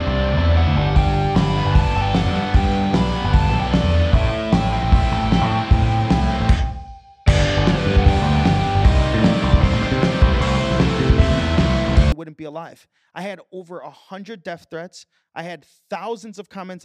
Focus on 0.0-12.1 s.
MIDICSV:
0, 0, Header, 1, 5, 480
1, 0, Start_track
1, 0, Key_signature, 1, "major"
1, 0, Tempo, 395517
1, 1166, Time_signature, 4, 2, 24, 8
1, 7884, Tempo, 391134
1, 14789, End_track
2, 0, Start_track
2, 0, Title_t, "Overdriven electric guitar"
2, 0, Program_c, 0, 29
2, 0, Note_on_c, 0, 74, 85
2, 695, Note_on_c, 0, 78, 91
2, 718, Note_off_c, 0, 74, 0
2, 1167, Note_off_c, 0, 78, 0
2, 1172, Note_on_c, 0, 79, 90
2, 1647, Note_off_c, 0, 79, 0
2, 1652, Note_on_c, 0, 83, 101
2, 2124, Note_off_c, 0, 83, 0
2, 2129, Note_on_c, 0, 81, 100
2, 2439, Note_off_c, 0, 81, 0
2, 2444, Note_on_c, 0, 79, 92
2, 2621, Note_off_c, 0, 79, 0
2, 2621, Note_on_c, 0, 78, 91
2, 3105, Note_off_c, 0, 78, 0
2, 3110, Note_on_c, 0, 79, 92
2, 3583, Note_off_c, 0, 79, 0
2, 3588, Note_on_c, 0, 83, 91
2, 4048, Note_off_c, 0, 83, 0
2, 4053, Note_on_c, 0, 81, 104
2, 4349, Note_off_c, 0, 81, 0
2, 4369, Note_on_c, 0, 79, 74
2, 4430, Note_off_c, 0, 79, 0
2, 4521, Note_on_c, 0, 74, 85
2, 5007, Note_off_c, 0, 74, 0
2, 5012, Note_on_c, 0, 76, 88
2, 5457, Note_off_c, 0, 76, 0
2, 5494, Note_on_c, 0, 79, 93
2, 5723, Note_off_c, 0, 79, 0
2, 5738, Note_on_c, 0, 79, 87
2, 8320, Note_off_c, 0, 79, 0
2, 8839, Note_on_c, 0, 74, 93
2, 9323, Note_on_c, 0, 71, 81
2, 9339, Note_off_c, 0, 74, 0
2, 9711, Note_on_c, 0, 78, 71
2, 9733, Note_off_c, 0, 71, 0
2, 9775, Note_off_c, 0, 78, 0
2, 9780, Note_on_c, 0, 79, 107
2, 10257, Note_off_c, 0, 79, 0
2, 10272, Note_on_c, 0, 79, 102
2, 10750, Note_off_c, 0, 79, 0
2, 10755, Note_on_c, 0, 75, 87
2, 11207, Note_off_c, 0, 75, 0
2, 11240, Note_on_c, 0, 74, 95
2, 11464, Note_off_c, 0, 74, 0
2, 11479, Note_on_c, 0, 74, 103
2, 11711, Note_off_c, 0, 74, 0
2, 11716, Note_on_c, 0, 72, 102
2, 11960, Note_off_c, 0, 72, 0
2, 11975, Note_on_c, 0, 72, 87
2, 12194, Note_off_c, 0, 72, 0
2, 12216, Note_on_c, 0, 72, 90
2, 12546, Note_off_c, 0, 72, 0
2, 12604, Note_on_c, 0, 71, 77
2, 12669, Note_off_c, 0, 71, 0
2, 12674, Note_on_c, 0, 72, 93
2, 13155, Note_on_c, 0, 69, 102
2, 13173, Note_off_c, 0, 72, 0
2, 13635, Note_on_c, 0, 76, 114
2, 13653, Note_off_c, 0, 69, 0
2, 14095, Note_off_c, 0, 76, 0
2, 14110, Note_on_c, 0, 76, 103
2, 14589, Note_off_c, 0, 76, 0
2, 14594, Note_on_c, 0, 72, 98
2, 14789, Note_off_c, 0, 72, 0
2, 14789, End_track
3, 0, Start_track
3, 0, Title_t, "Distorted electric guitar"
3, 0, Program_c, 1, 30
3, 0, Note_on_c, 1, 48, 78
3, 0, Note_on_c, 1, 60, 61
3, 0, Note_on_c, 1, 62, 71
3, 197, Note_off_c, 1, 62, 0
3, 202, Note_on_c, 1, 62, 68
3, 443, Note_on_c, 1, 64, 70
3, 447, Note_off_c, 1, 48, 0
3, 681, Note_off_c, 1, 62, 0
3, 686, Note_on_c, 1, 62, 58
3, 924, Note_on_c, 1, 55, 66
3, 925, Note_off_c, 1, 64, 0
3, 927, Note_off_c, 1, 60, 0
3, 1164, Note_off_c, 1, 55, 0
3, 1169, Note_on_c, 1, 55, 65
3, 1639, Note_off_c, 1, 62, 0
3, 1644, Note_on_c, 1, 62, 62
3, 1881, Note_on_c, 1, 59, 60
3, 2108, Note_off_c, 1, 62, 0
3, 2123, Note_on_c, 1, 62, 65
3, 2366, Note_on_c, 1, 69, 78
3, 2403, Note_off_c, 1, 55, 0
3, 2595, Note_off_c, 1, 62, 0
3, 2609, Note_on_c, 1, 62, 62
3, 2834, Note_off_c, 1, 59, 0
3, 2849, Note_on_c, 1, 59, 61
3, 3089, Note_on_c, 1, 55, 67
3, 3556, Note_off_c, 1, 62, 0
3, 3571, Note_on_c, 1, 62, 72
3, 3808, Note_off_c, 1, 59, 0
3, 3823, Note_on_c, 1, 59, 66
3, 3859, Note_off_c, 1, 69, 0
3, 4030, Note_off_c, 1, 62, 0
3, 4045, Note_on_c, 1, 62, 72
3, 4293, Note_on_c, 1, 69, 76
3, 4329, Note_off_c, 1, 55, 0
3, 4509, Note_off_c, 1, 62, 0
3, 4523, Note_on_c, 1, 62, 66
3, 4767, Note_off_c, 1, 59, 0
3, 4782, Note_on_c, 1, 59, 68
3, 5006, Note_off_c, 1, 62, 0
3, 5016, Note_off_c, 1, 59, 0
3, 5018, Note_on_c, 1, 45, 75
3, 5503, Note_on_c, 1, 64, 66
3, 5736, Note_on_c, 1, 60, 68
3, 5962, Note_off_c, 1, 64, 0
3, 5976, Note_on_c, 1, 64, 66
3, 6208, Note_off_c, 1, 69, 0
3, 6213, Note_off_c, 1, 45, 0
3, 6213, Note_on_c, 1, 69, 70
3, 6440, Note_off_c, 1, 64, 0
3, 6454, Note_on_c, 1, 64, 66
3, 6674, Note_off_c, 1, 60, 0
3, 6689, Note_on_c, 1, 60, 66
3, 6936, Note_on_c, 1, 45, 72
3, 7394, Note_off_c, 1, 64, 0
3, 7407, Note_off_c, 1, 69, 0
3, 7409, Note_on_c, 1, 64, 64
3, 7629, Note_off_c, 1, 60, 0
3, 7644, Note_on_c, 1, 60, 63
3, 7882, Note_off_c, 1, 60, 0
3, 7884, Note_off_c, 1, 64, 0
3, 7887, Note_off_c, 1, 45, 0
3, 8832, Note_on_c, 1, 43, 89
3, 8839, Note_on_c, 1, 50, 99
3, 8848, Note_on_c, 1, 55, 95
3, 8854, Note_on_c, 1, 59, 102
3, 8860, Note_on_c, 1, 62, 107
3, 8865, Note_on_c, 1, 67, 108
3, 9300, Note_off_c, 1, 43, 0
3, 9311, Note_off_c, 1, 50, 0
3, 9315, Note_on_c, 1, 43, 97
3, 9320, Note_off_c, 1, 59, 0
3, 9326, Note_off_c, 1, 55, 0
3, 9326, Note_on_c, 1, 50, 108
3, 9331, Note_on_c, 1, 55, 95
3, 9335, Note_on_c, 1, 59, 106
3, 9337, Note_off_c, 1, 62, 0
3, 9341, Note_on_c, 1, 62, 107
3, 9348, Note_off_c, 1, 67, 0
3, 9353, Note_on_c, 1, 67, 105
3, 9546, Note_off_c, 1, 67, 0
3, 9560, Note_on_c, 1, 67, 77
3, 9561, Note_off_c, 1, 62, 0
3, 9567, Note_off_c, 1, 59, 0
3, 9575, Note_on_c, 1, 62, 70
3, 9581, Note_off_c, 1, 55, 0
3, 9582, Note_on_c, 1, 59, 59
3, 9595, Note_on_c, 1, 55, 61
3, 9787, Note_off_c, 1, 55, 0
3, 9802, Note_off_c, 1, 43, 0
3, 9802, Note_off_c, 1, 59, 0
3, 9802, Note_on_c, 1, 55, 75
3, 9808, Note_off_c, 1, 50, 0
3, 9810, Note_off_c, 1, 62, 0
3, 9817, Note_on_c, 1, 59, 78
3, 9820, Note_off_c, 1, 67, 0
3, 9824, Note_on_c, 1, 62, 94
3, 9835, Note_on_c, 1, 67, 86
3, 10029, Note_off_c, 1, 67, 0
3, 10042, Note_off_c, 1, 62, 0
3, 10044, Note_on_c, 1, 67, 81
3, 10053, Note_off_c, 1, 59, 0
3, 10056, Note_on_c, 1, 62, 72
3, 10059, Note_off_c, 1, 55, 0
3, 10068, Note_on_c, 1, 59, 69
3, 10073, Note_on_c, 1, 55, 66
3, 10260, Note_off_c, 1, 55, 0
3, 10274, Note_off_c, 1, 59, 0
3, 10275, Note_on_c, 1, 55, 78
3, 10285, Note_off_c, 1, 62, 0
3, 10289, Note_on_c, 1, 59, 85
3, 10298, Note_off_c, 1, 67, 0
3, 10300, Note_on_c, 1, 62, 75
3, 10313, Note_on_c, 1, 67, 97
3, 10747, Note_off_c, 1, 55, 0
3, 10754, Note_off_c, 1, 59, 0
3, 10758, Note_on_c, 1, 48, 108
3, 10760, Note_off_c, 1, 62, 0
3, 10766, Note_off_c, 1, 67, 0
3, 10769, Note_on_c, 1, 51, 100
3, 10778, Note_on_c, 1, 55, 105
3, 10783, Note_on_c, 1, 60, 101
3, 10796, Note_on_c, 1, 67, 101
3, 11237, Note_off_c, 1, 48, 0
3, 11240, Note_off_c, 1, 51, 0
3, 11242, Note_on_c, 1, 48, 87
3, 11244, Note_off_c, 1, 55, 0
3, 11255, Note_on_c, 1, 51, 105
3, 11259, Note_on_c, 1, 55, 103
3, 11261, Note_off_c, 1, 67, 0
3, 11262, Note_off_c, 1, 60, 0
3, 11267, Note_on_c, 1, 60, 92
3, 11276, Note_on_c, 1, 67, 103
3, 11461, Note_off_c, 1, 67, 0
3, 11476, Note_on_c, 1, 67, 79
3, 11491, Note_off_c, 1, 60, 0
3, 11496, Note_on_c, 1, 60, 78
3, 11497, Note_off_c, 1, 55, 0
3, 11512, Note_on_c, 1, 55, 68
3, 11707, Note_off_c, 1, 51, 0
3, 11718, Note_off_c, 1, 55, 0
3, 11722, Note_on_c, 1, 51, 88
3, 11730, Note_off_c, 1, 60, 0
3, 11733, Note_on_c, 1, 55, 96
3, 11738, Note_off_c, 1, 67, 0
3, 11745, Note_on_c, 1, 60, 94
3, 11752, Note_on_c, 1, 67, 100
3, 11938, Note_off_c, 1, 67, 0
3, 11953, Note_on_c, 1, 67, 78
3, 11961, Note_off_c, 1, 60, 0
3, 11975, Note_on_c, 1, 60, 69
3, 11978, Note_off_c, 1, 55, 0
3, 11992, Note_on_c, 1, 55, 62
3, 12190, Note_off_c, 1, 51, 0
3, 12203, Note_off_c, 1, 55, 0
3, 12205, Note_on_c, 1, 51, 92
3, 12217, Note_off_c, 1, 60, 0
3, 12218, Note_on_c, 1, 55, 85
3, 12223, Note_off_c, 1, 67, 0
3, 12232, Note_on_c, 1, 60, 76
3, 12238, Note_on_c, 1, 67, 84
3, 12431, Note_off_c, 1, 51, 0
3, 12435, Note_off_c, 1, 67, 0
3, 12436, Note_off_c, 1, 60, 0
3, 12437, Note_off_c, 1, 55, 0
3, 12440, Note_on_c, 1, 64, 106
3, 12451, Note_on_c, 1, 60, 84
3, 12456, Note_on_c, 1, 57, 86
3, 12467, Note_on_c, 1, 52, 85
3, 12468, Note_off_c, 1, 48, 0
3, 12473, Note_on_c, 1, 48, 83
3, 12664, Note_off_c, 1, 48, 0
3, 12679, Note_on_c, 1, 48, 87
3, 12680, Note_off_c, 1, 52, 0
3, 12694, Note_off_c, 1, 60, 0
3, 12695, Note_off_c, 1, 57, 0
3, 12695, Note_on_c, 1, 52, 97
3, 12699, Note_off_c, 1, 64, 0
3, 12700, Note_on_c, 1, 57, 113
3, 12709, Note_on_c, 1, 60, 105
3, 12714, Note_on_c, 1, 64, 125
3, 13145, Note_off_c, 1, 48, 0
3, 13156, Note_off_c, 1, 52, 0
3, 13160, Note_on_c, 1, 48, 103
3, 13171, Note_on_c, 1, 52, 103
3, 13172, Note_off_c, 1, 60, 0
3, 13173, Note_off_c, 1, 57, 0
3, 13178, Note_off_c, 1, 64, 0
3, 13178, Note_on_c, 1, 57, 99
3, 13187, Note_on_c, 1, 60, 112
3, 13192, Note_on_c, 1, 64, 103
3, 13392, Note_off_c, 1, 64, 0
3, 13407, Note_on_c, 1, 64, 71
3, 13411, Note_off_c, 1, 60, 0
3, 13425, Note_on_c, 1, 60, 60
3, 13433, Note_off_c, 1, 57, 0
3, 13438, Note_on_c, 1, 57, 65
3, 13627, Note_off_c, 1, 52, 0
3, 13641, Note_off_c, 1, 48, 0
3, 13642, Note_on_c, 1, 52, 77
3, 13645, Note_off_c, 1, 57, 0
3, 13655, Note_off_c, 1, 60, 0
3, 13660, Note_on_c, 1, 57, 84
3, 13663, Note_off_c, 1, 64, 0
3, 13670, Note_on_c, 1, 60, 97
3, 13677, Note_on_c, 1, 64, 98
3, 13872, Note_off_c, 1, 64, 0
3, 13887, Note_on_c, 1, 64, 78
3, 13894, Note_off_c, 1, 60, 0
3, 13908, Note_on_c, 1, 60, 66
3, 13911, Note_off_c, 1, 57, 0
3, 13926, Note_on_c, 1, 57, 70
3, 14101, Note_off_c, 1, 52, 0
3, 14116, Note_on_c, 1, 52, 74
3, 14118, Note_off_c, 1, 57, 0
3, 14128, Note_off_c, 1, 60, 0
3, 14133, Note_on_c, 1, 57, 91
3, 14139, Note_off_c, 1, 64, 0
3, 14143, Note_on_c, 1, 60, 79
3, 14154, Note_on_c, 1, 64, 87
3, 14583, Note_off_c, 1, 52, 0
3, 14592, Note_off_c, 1, 57, 0
3, 14597, Note_off_c, 1, 60, 0
3, 14598, Note_on_c, 1, 50, 93
3, 14602, Note_off_c, 1, 64, 0
3, 14610, Note_on_c, 1, 57, 109
3, 14619, Note_on_c, 1, 62, 99
3, 14632, Note_on_c, 1, 66, 103
3, 14789, Note_off_c, 1, 50, 0
3, 14789, Note_off_c, 1, 57, 0
3, 14789, Note_off_c, 1, 62, 0
3, 14789, Note_off_c, 1, 66, 0
3, 14789, End_track
4, 0, Start_track
4, 0, Title_t, "Picked electric bass"
4, 0, Program_c, 2, 34
4, 82, Note_on_c, 2, 36, 89
4, 439, Note_off_c, 2, 36, 0
4, 439, Note_on_c, 2, 40, 100
4, 745, Note_off_c, 2, 40, 0
4, 801, Note_on_c, 2, 38, 75
4, 904, Note_off_c, 2, 38, 0
4, 926, Note_on_c, 2, 31, 96
4, 1533, Note_off_c, 2, 31, 0
4, 1646, Note_on_c, 2, 31, 91
4, 1950, Note_off_c, 2, 31, 0
4, 2010, Note_on_c, 2, 31, 83
4, 2211, Note_off_c, 2, 31, 0
4, 2372, Note_on_c, 2, 31, 91
4, 2726, Note_on_c, 2, 43, 78
4, 2744, Note_off_c, 2, 31, 0
4, 2929, Note_off_c, 2, 43, 0
4, 3089, Note_on_c, 2, 43, 113
4, 3494, Note_off_c, 2, 43, 0
4, 3560, Note_on_c, 2, 35, 95
4, 3766, Note_off_c, 2, 35, 0
4, 3935, Note_on_c, 2, 31, 83
4, 4290, Note_off_c, 2, 31, 0
4, 4290, Note_on_c, 2, 35, 108
4, 4593, Note_off_c, 2, 35, 0
4, 4655, Note_on_c, 2, 40, 79
4, 4855, Note_off_c, 2, 40, 0
4, 5015, Note_on_c, 2, 33, 96
4, 5214, Note_off_c, 2, 33, 0
4, 5490, Note_on_c, 2, 33, 94
4, 5792, Note_off_c, 2, 33, 0
4, 5859, Note_on_c, 2, 33, 80
4, 6056, Note_off_c, 2, 33, 0
4, 6210, Note_on_c, 2, 33, 98
4, 6572, Note_off_c, 2, 33, 0
4, 6572, Note_on_c, 2, 45, 78
4, 6771, Note_off_c, 2, 45, 0
4, 6930, Note_on_c, 2, 45, 107
4, 7331, Note_off_c, 2, 45, 0
4, 7415, Note_on_c, 2, 36, 87
4, 7611, Note_off_c, 2, 36, 0
4, 7770, Note_on_c, 2, 33, 81
4, 7868, Note_off_c, 2, 33, 0
4, 8842, Note_on_c, 2, 31, 113
4, 9046, Note_off_c, 2, 31, 0
4, 9203, Note_on_c, 2, 31, 91
4, 9407, Note_off_c, 2, 31, 0
4, 9558, Note_on_c, 2, 43, 107
4, 9929, Note_on_c, 2, 38, 89
4, 9948, Note_off_c, 2, 43, 0
4, 10232, Note_off_c, 2, 38, 0
4, 10289, Note_on_c, 2, 31, 103
4, 10491, Note_off_c, 2, 31, 0
4, 10648, Note_on_c, 2, 31, 85
4, 10749, Note_off_c, 2, 31, 0
4, 10772, Note_on_c, 2, 36, 99
4, 10972, Note_off_c, 2, 36, 0
4, 11131, Note_on_c, 2, 45, 96
4, 11331, Note_off_c, 2, 45, 0
4, 11491, Note_on_c, 2, 36, 106
4, 11792, Note_off_c, 2, 36, 0
4, 11846, Note_on_c, 2, 33, 104
4, 11947, Note_off_c, 2, 33, 0
4, 12081, Note_on_c, 2, 48, 108
4, 12285, Note_off_c, 2, 48, 0
4, 12454, Note_on_c, 2, 36, 116
4, 12551, Note_off_c, 2, 36, 0
4, 12681, Note_on_c, 2, 36, 122
4, 12884, Note_off_c, 2, 36, 0
4, 13049, Note_on_c, 2, 36, 93
4, 13248, Note_off_c, 2, 36, 0
4, 13408, Note_on_c, 2, 48, 104
4, 13777, Note_on_c, 2, 40, 97
4, 13795, Note_off_c, 2, 48, 0
4, 14073, Note_off_c, 2, 40, 0
4, 14135, Note_on_c, 2, 36, 114
4, 14331, Note_off_c, 2, 36, 0
4, 14488, Note_on_c, 2, 36, 95
4, 14586, Note_off_c, 2, 36, 0
4, 14604, Note_on_c, 2, 38, 105
4, 14789, Note_off_c, 2, 38, 0
4, 14789, End_track
5, 0, Start_track
5, 0, Title_t, "Drums"
5, 1165, Note_on_c, 9, 46, 54
5, 1166, Note_on_c, 9, 36, 93
5, 1287, Note_off_c, 9, 46, 0
5, 1288, Note_off_c, 9, 36, 0
5, 1652, Note_on_c, 9, 46, 50
5, 1654, Note_on_c, 9, 38, 105
5, 1774, Note_off_c, 9, 46, 0
5, 1775, Note_off_c, 9, 38, 0
5, 2127, Note_on_c, 9, 36, 111
5, 2127, Note_on_c, 9, 46, 54
5, 2248, Note_off_c, 9, 36, 0
5, 2248, Note_off_c, 9, 46, 0
5, 2602, Note_on_c, 9, 46, 49
5, 2604, Note_on_c, 9, 38, 94
5, 2724, Note_off_c, 9, 46, 0
5, 2725, Note_off_c, 9, 38, 0
5, 3083, Note_on_c, 9, 46, 51
5, 3087, Note_on_c, 9, 36, 105
5, 3204, Note_off_c, 9, 46, 0
5, 3208, Note_off_c, 9, 36, 0
5, 3568, Note_on_c, 9, 46, 51
5, 3569, Note_on_c, 9, 38, 111
5, 3689, Note_off_c, 9, 46, 0
5, 3690, Note_off_c, 9, 38, 0
5, 4047, Note_on_c, 9, 46, 55
5, 4052, Note_on_c, 9, 36, 113
5, 4168, Note_off_c, 9, 46, 0
5, 4173, Note_off_c, 9, 36, 0
5, 4533, Note_on_c, 9, 46, 51
5, 4534, Note_on_c, 9, 38, 110
5, 4655, Note_off_c, 9, 46, 0
5, 4656, Note_off_c, 9, 38, 0
5, 5015, Note_on_c, 9, 36, 105
5, 5017, Note_on_c, 9, 46, 53
5, 5136, Note_off_c, 9, 36, 0
5, 5138, Note_off_c, 9, 46, 0
5, 5492, Note_on_c, 9, 46, 54
5, 5493, Note_on_c, 9, 38, 123
5, 5613, Note_off_c, 9, 46, 0
5, 5614, Note_off_c, 9, 38, 0
5, 5975, Note_on_c, 9, 36, 116
5, 5975, Note_on_c, 9, 46, 61
5, 6096, Note_off_c, 9, 36, 0
5, 6097, Note_off_c, 9, 46, 0
5, 6456, Note_on_c, 9, 46, 49
5, 6458, Note_on_c, 9, 38, 96
5, 6578, Note_off_c, 9, 46, 0
5, 6579, Note_off_c, 9, 38, 0
5, 6929, Note_on_c, 9, 36, 103
5, 6934, Note_on_c, 9, 46, 57
5, 7051, Note_off_c, 9, 36, 0
5, 7055, Note_off_c, 9, 46, 0
5, 7407, Note_on_c, 9, 46, 54
5, 7409, Note_on_c, 9, 38, 110
5, 7529, Note_off_c, 9, 46, 0
5, 7530, Note_off_c, 9, 38, 0
5, 7876, Note_on_c, 9, 49, 99
5, 7880, Note_on_c, 9, 36, 107
5, 7998, Note_off_c, 9, 49, 0
5, 8002, Note_off_c, 9, 36, 0
5, 8840, Note_on_c, 9, 49, 122
5, 8843, Note_on_c, 9, 36, 105
5, 8963, Note_off_c, 9, 49, 0
5, 8966, Note_off_c, 9, 36, 0
5, 9326, Note_on_c, 9, 46, 75
5, 9327, Note_on_c, 9, 38, 127
5, 9449, Note_off_c, 9, 46, 0
5, 9450, Note_off_c, 9, 38, 0
5, 9686, Note_on_c, 9, 36, 88
5, 9803, Note_on_c, 9, 46, 72
5, 9805, Note_off_c, 9, 36, 0
5, 9805, Note_on_c, 9, 36, 108
5, 9926, Note_off_c, 9, 46, 0
5, 9928, Note_off_c, 9, 36, 0
5, 10286, Note_on_c, 9, 46, 62
5, 10287, Note_on_c, 9, 38, 113
5, 10409, Note_off_c, 9, 46, 0
5, 10410, Note_off_c, 9, 38, 0
5, 10769, Note_on_c, 9, 46, 67
5, 10771, Note_on_c, 9, 36, 117
5, 10892, Note_off_c, 9, 46, 0
5, 10894, Note_off_c, 9, 36, 0
5, 11253, Note_on_c, 9, 46, 70
5, 11254, Note_on_c, 9, 38, 124
5, 11376, Note_off_c, 9, 46, 0
5, 11377, Note_off_c, 9, 38, 0
5, 11612, Note_on_c, 9, 36, 100
5, 11733, Note_off_c, 9, 36, 0
5, 11733, Note_on_c, 9, 36, 111
5, 11738, Note_on_c, 9, 46, 72
5, 11856, Note_off_c, 9, 36, 0
5, 11861, Note_off_c, 9, 46, 0
5, 12219, Note_on_c, 9, 46, 67
5, 12220, Note_on_c, 9, 38, 117
5, 12341, Note_off_c, 9, 46, 0
5, 12343, Note_off_c, 9, 38, 0
5, 12453, Note_on_c, 9, 36, 111
5, 12575, Note_off_c, 9, 36, 0
5, 12695, Note_on_c, 9, 46, 78
5, 12818, Note_off_c, 9, 46, 0
5, 13052, Note_on_c, 9, 38, 32
5, 13163, Note_on_c, 9, 46, 74
5, 13164, Note_off_c, 9, 38, 0
5, 13164, Note_on_c, 9, 38, 121
5, 13285, Note_off_c, 9, 46, 0
5, 13287, Note_off_c, 9, 38, 0
5, 13528, Note_on_c, 9, 36, 89
5, 13648, Note_off_c, 9, 36, 0
5, 13648, Note_on_c, 9, 36, 106
5, 13651, Note_on_c, 9, 46, 74
5, 13771, Note_off_c, 9, 36, 0
5, 13774, Note_off_c, 9, 46, 0
5, 14122, Note_on_c, 9, 46, 72
5, 14123, Note_on_c, 9, 38, 100
5, 14245, Note_off_c, 9, 46, 0
5, 14246, Note_off_c, 9, 38, 0
5, 14486, Note_on_c, 9, 38, 30
5, 14598, Note_on_c, 9, 46, 68
5, 14604, Note_on_c, 9, 36, 108
5, 14608, Note_off_c, 9, 38, 0
5, 14720, Note_off_c, 9, 46, 0
5, 14727, Note_off_c, 9, 36, 0
5, 14789, End_track
0, 0, End_of_file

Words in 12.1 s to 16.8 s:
wouldn't be alive. I had over a hundred death threats. I had thousands of comments